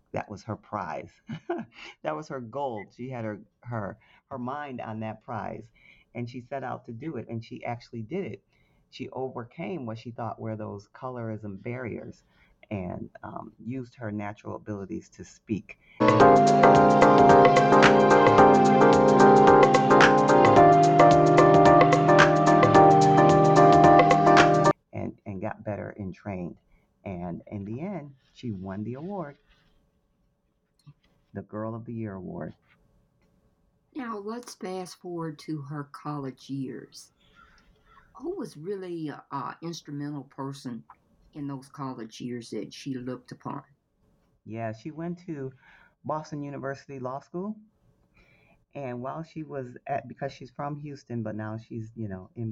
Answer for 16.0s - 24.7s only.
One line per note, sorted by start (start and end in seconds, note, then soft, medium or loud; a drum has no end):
16.00 16.11 B2 medium
16.00 16.20 B2 medium
16.00 16.11 A3 medium
16.00 16.20 A3 medium
16.00 16.11 D#4 medium
16.00 16.16 D#4 medium
16.00 16.18 D#4 medium
16.00 16.18 A4 medium
16.00 16.18 B4 medium
16.00 16.11 C#5 loud
16.00 16.18 C#5 medium
16.00 16.20 C#5 medium
16.08 cross-stick loud
16.08 mid tom medium
16.08 shaker medium
16.20 20.52 D2 medium
16.20 24.71 C3 medium
16.20 16.54 D3 loud
16.20 20.52 G#3 medium
16.20 16.54 G#3 loud
16.20 16.54 C4 loud
16.20 16.35 D4 medium
16.20 22.71 F4 medium
16.20 16.35 G4 medium
16.20 16.54 G4 loud
16.20 16.35 G#4 medium
16.20 16.36 A#4 medium
16.20 20.52 C5 medium
16.20 16.36 C5 loud
16.20 16.54 F5 loud
16.20 20.52 G5 medium
16.20 kick loud
16.20 shaker medium
16.36 shaker medium
16.47 shaker loud
16.63 17.05 D3 medium
16.63 17.05 G#3 medium
16.63 17.05 C4 medium
16.63 16.99 D4 medium
16.63 16.99 G4 medium
16.63 17.05 G4 medium
16.63 16.99 G#4 medium
16.63 16.99 A#4 medium
16.63 16.99 C5 medium
16.63 17.06 F5 medium
16.63 cross-stick medium
16.63 shaker soft
16.75 kick medium
16.75 shaker medium
16.90 shaker medium
17.01 17.27 D4 medium
17.01 17.27 G4 medium
17.01 17.27 G#4 medium
17.01 17.27 A#4 medium
17.01 17.27 C5 medium
17.01 cross-stick medium
17.01 shaker loud
17.18 18.04 D3 medium
17.18 18.04 G#3 medium
17.18 18.04 C4 medium
17.18 18.05 G4 medium
17.18 18.05 F5 medium
17.18 kick medium
17.18 shaker medium
17.29 17.44 D4 medium
17.29 17.44 G4 medium
17.29 17.45 G#4 medium
17.29 17.45 A#4 medium
17.29 17.45 C5 loud
17.29 kick loud
17.29 shaker medium
17.45 cross-stick loud
17.56 cross-stick loud
17.56 shaker loud
17.72 18.08 D4 medium
17.72 18.08 G4 medium
17.72 18.08 G#4 medium
17.72 18.08 A#4 medium
17.72 18.08 C5 medium
17.72 shaker soft
17.83 kick loud
17.83 clap medium
17.83 shaker medium
18.00 shaker medium
18.10 18.36 D4 medium
18.10 18.36 G4 medium
18.10 18.36 G#4 medium
18.10 18.36 A#4 medium
18.10 18.37 C5 medium
18.10 shaker loud
18.27 cross-stick medium
18.27 mid tom medium
18.27 shaker medium
18.38 19.05 D3 loud
18.38 19.06 G#3 loud
18.38 19.06 C4 loud
18.38 18.54 D4 medium
18.38 18.54 G4 medium
18.38 19.06 G4 loud
18.38 18.54 G#4 medium
18.38 18.54 A#4 medium
18.38 18.54 C5 loud
18.38 19.06 G5 loud
18.38 kick loud
18.38 shaker medium
18.54 shaker medium
18.65 shaker loud
18.81 19.17 D4 medium
18.81 19.17 G4 medium
18.81 19.17 G#4 medium
18.81 19.17 A#4 medium
18.81 19.17 C5 medium
18.81 shaker medium
18.93 kick loud
18.93 shaker medium
19.08 shaker medium
19.20 20.08 D3 medium
19.20 20.08 G#3 medium
19.20 20.08 C4 medium
19.20 19.45 D4 medium
19.20 19.45 G4 medium
19.20 20.09 G4 medium
19.20 19.45 G#4 medium
19.20 19.46 A#4 medium
19.20 19.46 C5 medium
19.20 20.09 G5 loud
19.20 shaker loud
19.36 shaker medium
19.47 19.63 D4 medium
19.47 19.63 G4 medium
19.47 19.63 G#4 medium
19.47 19.63 A#4 medium
19.47 19.63 C5 loud
19.47 kick loud
19.47 shaker medium
19.63 cross-stick loud
19.63 shaker medium
19.74 cross-stick loud
19.74 shaker loud
19.90 20.26 D4 medium
19.90 20.26 G4 medium
19.90 20.26 G#4 medium
19.90 20.26 A#4 medium
19.90 20.27 C5 medium
19.90 shaker soft
20.02 kick medium
20.02 clap loud
20.02 shaker medium
20.18 shaker medium
20.28 20.54 D4 medium
20.28 20.54 G4 medium
20.28 20.55 G#4 medium
20.28 20.55 A#4 medium
20.28 20.55 C5 medium
20.28 shaker medium
20.45 cross-stick loud
20.45 mid tom medium
20.45 shaker medium
20.56 24.71 D#2 medium
20.56 20.90 D#3 loud
20.56 24.71 G3 medium
20.56 20.90 D4 medium
20.56 20.72 D#4 medium
20.56 20.72 F4 medium
20.56 20.72 G4 medium
20.56 20.90 G4 loud
20.56 20.72 D5 loud
20.56 20.91 F5 loud
20.56 kick loud
20.56 shaker medium
20.72 shaker medium
20.83 shaker loud
20.99 21.41 D#3 medium
20.99 21.42 D4 medium
20.99 21.35 D#4 medium
20.99 21.35 F4 medium
20.99 21.36 G4 medium
20.99 21.42 G4 medium
20.99 21.36 D5 medium
20.99 21.42 F5 medium
20.99 cross-stick medium
20.99 shaker medium
21.11 kick medium
21.11 shaker medium
21.26 shaker medium
21.38 21.64 D#4 medium
21.38 21.64 F4 medium
21.38 21.64 G4 medium
21.38 21.64 D5 medium
21.38 cross-stick medium
21.38 shaker loud
21.54 22.40 D#3 medium
21.54 22.41 D4 medium
21.54 22.41 G4 medium
21.54 22.41 F5 medium
21.54 kick medium
21.54 shaker medium
21.65 21.81 D#4 medium
21.65 21.81 F4 medium
21.65 21.81 G4 medium
21.65 21.81 D5 loud
21.65 kick loud
21.65 shaker medium
21.81 cross-stick loud
21.92 cross-stick medium
21.92 shaker loud
22.08 22.44 D#4 medium
22.08 22.44 F4 medium
22.08 22.45 G4 medium
22.08 22.45 D5 medium
22.08 shaker soft
22.20 kick medium
22.20 clap loud
22.20 shaker medium
22.36 shaker medium
22.47 22.73 D#4 medium
22.47 22.73 F4 medium
22.47 22.73 G4 medium
22.47 22.73 D5 medium
22.47 shaker loud
22.63 cross-stick medium
22.63 mid tom medium
22.63 shaker medium
22.74 23.42 D#3 loud
22.74 23.42 D4 loud
22.74 22.90 D#4 medium
22.74 22.90 F4 medium
22.74 24.71 G4 medium
22.74 22.90 G4 medium
22.74 23.42 G4 loud
22.74 22.90 D5 loud
22.74 23.42 G5 loud
22.74 kick loud
22.74 shaker medium
22.90 shaker medium
23.02 shaker loud
23.17 23.53 D#4 medium
23.17 23.54 F4 medium
23.17 23.54 G4 medium
23.17 23.54 D5 medium
23.17 shaker medium
23.29 kick medium
23.29 shaker medium
23.44 shaker medium
23.56 24.45 D#3 medium
23.56 24.45 D4 medium
23.56 23.82 D#4 medium
23.56 23.82 F4 medium
23.56 23.82 G4 medium
23.56 24.45 G4 medium
23.56 23.82 D5 medium
23.56 24.45 F5 loud
23.56 shaker loud
23.72 kick loud
23.72 shaker medium
23.83 23.99 D#4 loud
23.83 23.99 F4 medium
23.83 23.99 G4 medium
23.83 23.99 D5 loud
23.83 kick loud
23.83 shaker medium
23.99 cross-stick loud
24.11 cross-stick loud
24.11 shaker loud
24.26 24.63 D#4 medium
24.26 24.63 F4 medium
24.26 24.63 G4 medium
24.26 24.63 D5 medium
24.26 shaker soft
24.38 kick loud
24.38 clap loud
24.38 shaker medium
24.54 shaker medium
24.65 24.71 D#4 medium
24.65 24.71 F4 medium
24.65 24.71 G4 medium
24.65 24.71 D5 medium
24.65 shaker loud